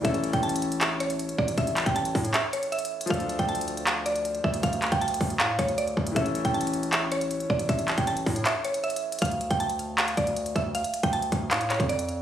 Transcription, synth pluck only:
X:1
M:4/4
L:1/16
Q:1/4=157
K:Dm
V:1 name="Synth pluck"
e3 g a4 e2 ^c4 d2 | e3 g a4 e2 ^c2 e4 | f3 g a4 f2 d4 e2 | f3 g a4 f2 ^c2 d4 |
e3 g a4 e2 ^c4 d2 | e3 g a4 e2 ^c2 e4 | f3 g a4 f2 d4 e2 | f3 g a4 f2 ^c2 d4 |]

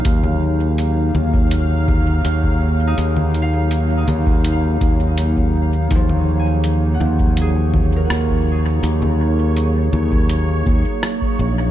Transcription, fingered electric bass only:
X:1
M:4/4
L:1/8
Q:1/4=82
K:Ebm
V:1 name="Fingered electric bass" clef=bass
E,,3 E,,3 E,,2 | E,,3 E,,2 E,,3 | E,,3 E,,3 E,,2 | E,,3 E,,2 E,, z B,,, |]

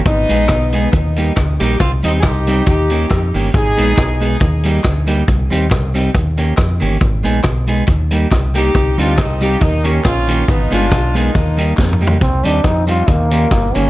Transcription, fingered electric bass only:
X:1
M:4/4
L:1/8
Q:"Swing" 1/4=138
K:Eb
V:1 name="Fingered electric bass" clef=bass
A,,, B,,, _C,,2 E,,2 D,, B,,, | C,, E,, C,,2 E,,2 F,, G,,, | A,,, B,,, _C,,2 E,,2 D,,2 | C,, E,, C,,2 E,,2 F,, G,,, |
A,,, B,,, _C,,2 E,,2 =C,,2 | C,, D,, C,,2 E,,2 B,,,2 | A,,, G,,, _C,,2 E,,2 F,,2 | C,, E,, F,,2 E,,2 G,,, G,,, |]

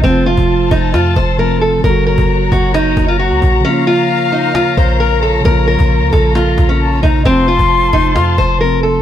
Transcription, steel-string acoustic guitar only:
X:1
M:4/4
L:1/16
Q:1/4=133
K:Bbm
V:1 name="Steel-string acoustic guitar"
C2 F4 E2 F2 c2 B2 =A2 | B2 B4 G2 E3 F G4 | D2 F4 E2 F2 c2 B2 =A2 | B2 B4 =A2 F3 D3 E2 |
C2 F4 E2 F2 c2 B2 =A2 |]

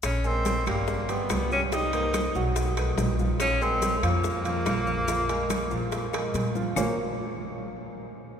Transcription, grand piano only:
X:1
M:4/4
L:1/8
Q:1/4=143
K:Bbm
V:1 name="Grand piano"
z [A,AB]2 [=G,=G=g]2 [G,Gg]2 [G,Gg] | [=G,=G=g] [B,Bc]2 [_G,_G_g]2 [=A,=A=B]2 [F,Ff]- | [F,Ff] [A,AB]2 [F,Ff]2 [F,Ff]2 [F,Ff] | [F,Ff] [A,AB]2 [F,Ff]2 [A,AB]2 [F,Ff] |
[B,FABcd] z6 z |]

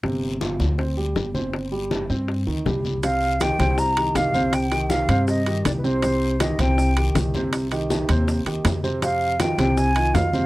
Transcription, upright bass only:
X:1
M:4/4
L:1/8
Q:1/4=160
K:Cm
V:1 name="Upright bass" clef=bass
G,,,3 D,,3 G,,,2- | G,,,3 G,,2 D,, C,,2- | C,,3 C,,3 C,,2- | C,,3 G,,3 C,,2- |
C,,3 C,,3 C,,2- | C,,3 E,,2 E,, F,,2- | F,,3 C,,3 F,,2 |]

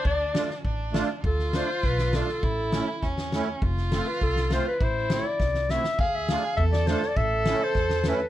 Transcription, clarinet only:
X:1
M:2/4
L:1/16
Q:1/4=101
K:none
V:1 name="Clarinet"
d4 z4 | A2 c2 B2 A2- | A4 z4 | z2 A B A2 c B |
c2 d4 e2 | f e f2 e d c d | e3 c3 B2 |]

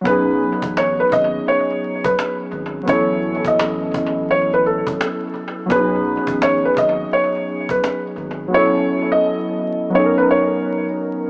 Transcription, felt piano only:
X:1
M:4/4
L:1/16
Q:"Swing 16ths" 1/4=85
K:Bmix
V:1 name="Felt piano"
B4 c B d2 c3 B2 z3 | c3 d4- d c B A6 | B4 c B d2 c3 B2 z3 | c3 d4- d c B c3 z3 |]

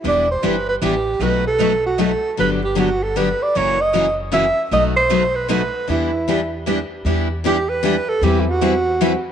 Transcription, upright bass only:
X:1
M:3/4
L:1/8
Q:"Swing" 1/4=154
K:Em
V:1 name="Upright bass" clef=bass
E,,,2 G,,,2 A,,,2 | B,,,6 | G,,,6 | F,,,6 |
B,,,6 | E,,6 | E,,6 | E,,6 |]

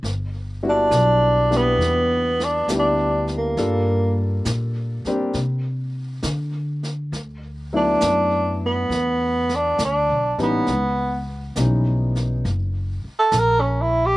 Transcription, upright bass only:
X:1
M:4/4
L:1/8
Q:"Swing" 1/4=68
K:D
V:1 name="Upright bass" clef=bass
G,,,2 B,,,2 E,,2 D,,2 | G,,2 _B,, z =C,2 D,2 | D,,2 F,,2 E,,2 (3D,, B,,, A,,, | C,,2 B,,,2 F,,, z ^A,,,2 |]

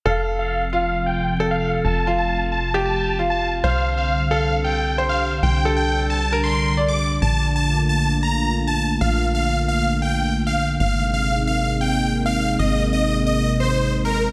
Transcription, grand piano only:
X:1
M:4/4
L:1/8
Q:1/4=134
K:F
V:1 name="Grand piano"
A3 F3 A2- | A F3 G2 F2 | c3 A3 c2- | c A3 B2 d2 |
z8 | z8 | z8 | z8 |]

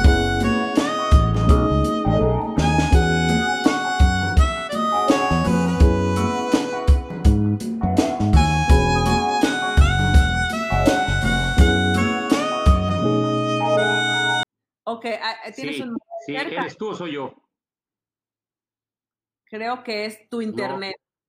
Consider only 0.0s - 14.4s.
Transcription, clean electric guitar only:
X:1
M:4/4
L:1/16
Q:"Swing 16ths" 1/4=83
K:E
V:1 name="Clean electric guitar"
z2 [B,EF] z2 [B,EF] z4 z [A,DG] [A,DG] z [A,DG] z | z2 [CFG] z2 [CFG] z4 z [CFG] [CFG] z [CFG] z | z2 [B,EF] z2 [B,EF] z4 z [B,EF] [B,EF] z [B,EF] z | z2 [G,CF] z2 [G,CF] z4 z [G,CF] [G,CF] z [G,CF] z |
z2 [B,EF] z2 [B,EF] z4 z [A,DG] [A,DG] z [A,DG] z |]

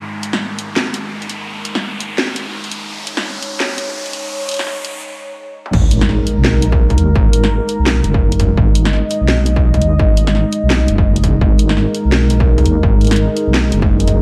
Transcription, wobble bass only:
X:1
M:4/4
L:1/16
Q:"Swing 16ths" 1/4=169
K:G#m
V:1 name="Wobble bass" clef=bass
z16 | z16 | z16 | z16 |
G,,,4- G,,, z2 B,,,6- B,,, D,,2 | G,,,4- G,,, z2 B,,,3 F,,,6 | G,,,4- G,,, z2 B,,,6- B,,, D,,2 | G,,,4- G,,, z2 B,,,3 F,,,6 |
G,,,4- G,,, z2 B,,,6- B,,, D,,2 | G,,,4- G,,, z2 B,,,3 F,,,6 |]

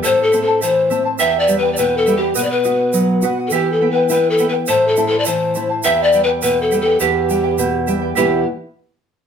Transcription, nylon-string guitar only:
X:1
M:2/4
L:1/8
Q:1/4=103
K:Em
V:1 name="Nylon-string guitar" clef=bass
A,, C E, C | E,, G, B,, G, | B,, F F, F | E, B, E B, |
A,, E E, E | E,, G, B,, G, | E,, G, B,, G, | [E,,B,,E,G,B,E] z3 |]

